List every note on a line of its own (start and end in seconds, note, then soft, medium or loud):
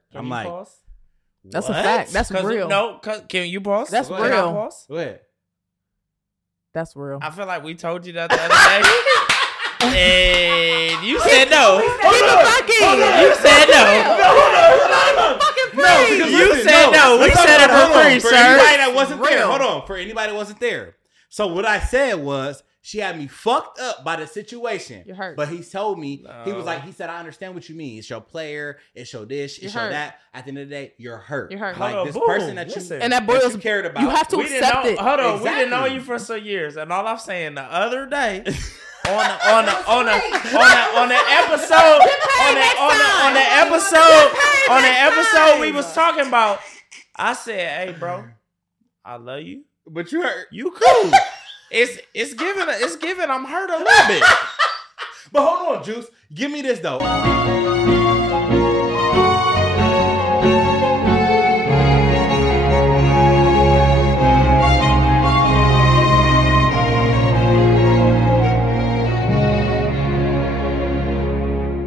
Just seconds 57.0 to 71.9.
57.00 57.12 A#1 soft
57.00 57.11 A#2 medium
57.00 57.11 F3 soft
57.00 57.11 A#3 soft
57.00 57.23 C#4 medium
57.00 57.24 F#5 medium
57.00 57.25 D#6 medium
57.05 57.25 F#5 medium
57.23 57.33 A#1 medium
57.23 57.32 A#2 medium
57.23 57.44 C#4 medium
57.23 57.44 F4 medium
57.23 58.48 F4 medium
57.23 57.46 F5 medium
57.23 57.45 C#6 medium
57.45 57.53 A#1 soft
57.45 57.53 A#2 soft
57.45 57.54 A#3 medium
57.45 57.54 C#4 soft
57.45 57.54 C#5 medium
57.45 57.67 C#5 medium
57.45 57.66 A#5 medium
57.66 57.87 F#5 medium
57.66 57.72 D#6 medium
57.87 57.95 A#1 medium
57.87 57.95 A#2 medium
57.87 58.06 C#4 medium
57.87 58.07 F4 medium
57.87 58.30 F5 medium
57.87 58.29 F5 medium
57.87 58.12 C#6 medium
58.07 58.17 A#1 medium
58.07 58.16 A#2 medium
58.07 58.15 A#3 medium
58.07 58.15 C#4 medium
58.30 58.38 C5 medium
58.30 58.51 C5 medium
58.30 58.38 G#5 medium
58.48 58.57 A#1 medium
58.48 58.57 A#2 medium
58.48 58.70 C#4 medium
58.48 58.70 F4 medium
58.48 59.11 A#4 medium
58.48 58.92 C#5 medium
58.52 58.92 C#5 medium
58.52 58.92 A#5 medium
58.91 59.13 D#5 medium
58.91 59.14 D#5 medium
58.91 59.14 C6 loud
59.11 59.21 F#1 medium
59.11 59.21 F#2 medium
59.11 59.33 A3 medium
59.11 59.33 F#4 medium
59.11 59.77 A4 medium
59.11 59.54 F#5 medium
59.11 59.55 F#5 medium
59.11 59.55 C#6 loud
59.55 59.64 F#1 medium
59.55 59.63 F#2 medium
59.55 59.64 C#3 soft
59.55 59.64 A3 soft
59.55 59.77 D#5 medium
59.55 59.62 C6 medium
59.76 59.86 F#1 medium
59.76 59.84 F#2 medium
59.76 59.97 A3 medium
59.76 60.24 F#4 medium
59.76 59.97 F#4 medium
59.76 60.18 C#5 medium
59.76 60.19 A5 loud
59.97 60.07 F#1 medium
59.97 60.05 F#2 medium
59.97 60.07 F#3 medium
59.97 60.07 C#4 medium
60.17 60.25 C5 medium
60.17 60.39 C5 medium
60.17 60.41 G#5 medium
60.40 60.49 F#1 medium
60.40 60.48 F#2 medium
60.40 60.61 A3 medium
60.40 61.02 C#4 medium
60.40 60.61 F#4 medium
60.40 60.81 C#5 medium
60.40 60.82 C#5 medium
60.40 60.82 A5 loud
60.61 60.71 F#1 medium
60.61 60.69 F#2 medium
60.61 60.72 F#3 medium
60.61 60.72 C#4 medium
60.81 60.89 C5 medium
60.81 61.03 C5 medium
60.81 61.04 G#5 medium
61.02 61.13 F#1 medium
61.02 61.12 F#2 medium
61.02 61.24 A3 medium
61.02 61.24 F#4 medium
61.02 61.64 A4 medium
61.02 61.65 A4 medium
61.02 61.25 A4 medium
61.02 61.66 F#5 loud
61.26 61.46 G#4 medium
61.49 61.67 A4 medium
61.66 62.22 C#2 medium
61.66 62.24 C#3 medium
61.66 62.21 C#3 medium
61.66 61.86 F3 medium
61.66 61.86 F4 medium
61.66 62.07 G#4 medium
61.66 62.09 G#4 medium
61.66 62.30 A#4 medium
61.66 62.08 F5 loud
61.88 62.08 G#3 medium
61.88 62.09 G#4 medium
62.08 62.30 F3 medium
62.08 62.30 F4 medium
62.08 62.27 C#5 medium
62.08 62.28 C#5 medium
62.08 62.28 A#5 medium
62.28 62.85 C#2 medium
62.28 62.84 C#3 medium
62.28 62.50 G#3 medium
62.28 62.91 G#4 medium
62.28 62.50 G#4 medium
62.28 62.36 C#5 medium
62.28 62.49 C#5 medium
62.28 62.50 G#5 medium
62.49 62.70 F3 medium
62.49 62.70 F4 medium
62.49 62.57 G#4 medium
62.49 62.71 G#4 medium
62.49 62.72 F5 loud
62.70 62.92 G#3 medium
62.70 62.92 G#4 medium
62.70 62.78 C#5 medium
62.70 62.90 C#5 medium
62.70 62.92 A#5 medium
62.92 63.47 C#2 medium
62.92 63.48 C#3 medium
62.92 63.14 F3 medium
62.92 63.55 F4 medium
62.92 63.13 F4 medium
62.92 64.15 C#5 medium
62.92 64.16 C#5 medium
62.92 63.88 G#5 loud
63.13 63.34 G#3 medium
63.13 63.34 G#4 medium
63.35 63.54 F3 medium
63.35 63.54 F4 medium
63.54 64.10 C#2 medium
63.54 64.10 C#3 medium
63.54 63.76 G#3 medium
63.54 63.76 G#4 medium
63.54 63.64 G#4 medium
63.74 63.97 F3 medium
63.74 63.97 F4 medium
63.74 63.84 F#4 medium
63.95 64.18 G#3 medium
63.95 64.05 F4 medium
63.95 64.18 G#4 medium
64.17 64.73 C2 medium
64.17 64.74 C3 medium
64.17 64.37 C4 medium
64.17 65.41 D#4 medium
64.17 64.37 D#4 medium
64.17 64.58 C5 medium
64.17 64.59 C5 medium
64.17 64.59 G#5 loud
64.39 64.60 G#3 medium
64.39 64.59 C4 medium
64.59 64.79 C4 medium
64.59 64.81 D#4 medium
64.59 64.80 F5 medium
64.59 64.67 C#6 medium
64.80 65.37 C2 medium
64.80 65.37 C3 medium
64.80 65.02 G#3 medium
64.80 65.01 C4 medium
64.80 64.89 D#5 medium
64.80 65.01 C6 medium
65.01 65.21 C4 medium
65.01 65.22 D#4 medium
65.01 65.22 C5 medium
65.01 65.10 C5 medium
65.01 65.23 G#5 loud
65.22 65.44 G#3 medium
65.22 65.42 C4 medium
65.22 65.44 F5 medium
65.22 65.45 F5 medium
65.22 65.44 C#6 loud
65.43 66.00 C2 medium
65.43 65.99 C3 medium
65.43 65.62 C4 medium
65.43 65.64 D#4 medium
65.43 65.65 G#4 medium
65.43 66.67 D#5 medium
65.43 66.71 D#5 medium
65.43 66.71 C6 loud
65.64 65.85 G#3 medium
65.64 65.85 C4 medium
65.64 65.86 F#4 medium
65.86 66.05 C4 medium
65.86 66.05 D#4 medium
65.86 66.07 F4 medium
66.06 66.63 C2 medium
66.06 66.62 C3 medium
66.06 66.28 G#3 medium
66.06 66.26 C4 medium
66.06 66.70 D#4 medium
66.27 66.47 C4 medium
66.27 66.49 D#4 medium
66.48 66.70 G#3 medium
66.48 66.70 C4 medium
66.69 69.23 A#1 medium
66.69 69.23 A#2 medium
66.69 68.58 F3 medium
66.69 67.32 C#4 medium
66.69 68.58 C#4 medium
66.69 67.11 A#4 medium
66.69 67.12 A#4 medium
66.69 67.13 F5 loud
67.12 67.34 C#5 medium
67.12 67.34 A#5 medium
67.33 67.98 F4 medium
67.33 67.54 C5 medium
67.33 67.55 C5 medium
67.33 67.55 G#5 loud
67.54 67.76 G#4 medium
67.54 67.77 G#4 medium
67.54 67.76 F5 medium
67.76 67.98 C#5 medium
67.76 67.97 A#5 medium
67.98 68.63 D#4 medium
67.98 68.40 C5 medium
67.98 68.41 C5 medium
67.98 68.40 G#5 medium
68.40 68.60 A#4 medium
68.40 68.51 A#4 medium
68.40 68.62 F#5 medium
68.62 69.26 F3 medium
68.62 69.26 C#4 medium
68.62 69.27 C#4 medium
68.62 69.04 A#4 medium
68.62 69.06 A#4 medium
68.62 69.05 F5 medium
69.05 69.26 F#4 medium
69.05 69.28 F#4 medium
69.05 69.26 D#5 medium
69.27 71.64 C#2 medium
69.27 71.64 C#3 medium
69.27 69.89 C#3 medium
69.27 69.92 G#3 medium
69.27 69.92 C#4 medium
69.27 69.91 F#4 medium
69.27 69.93 F#4 medium
69.27 69.89 G#4 medium
69.27 69.91 D#5 medium
69.91 71.64 F3 medium
69.91 71.64 C#4 medium
69.91 70.32 F4 medium
69.91 71.20 F4 soft
69.91 71.21 F4 soft
69.91 71.24 C#5 medium
70.37 70.58 A#4 medium
70.61 70.81 G#4 medium
70.81 70.91 F4 medium
71.03 71.23 A#4 medium
71.22 71.66 G#4 medium
71.65 71.85 F4 soft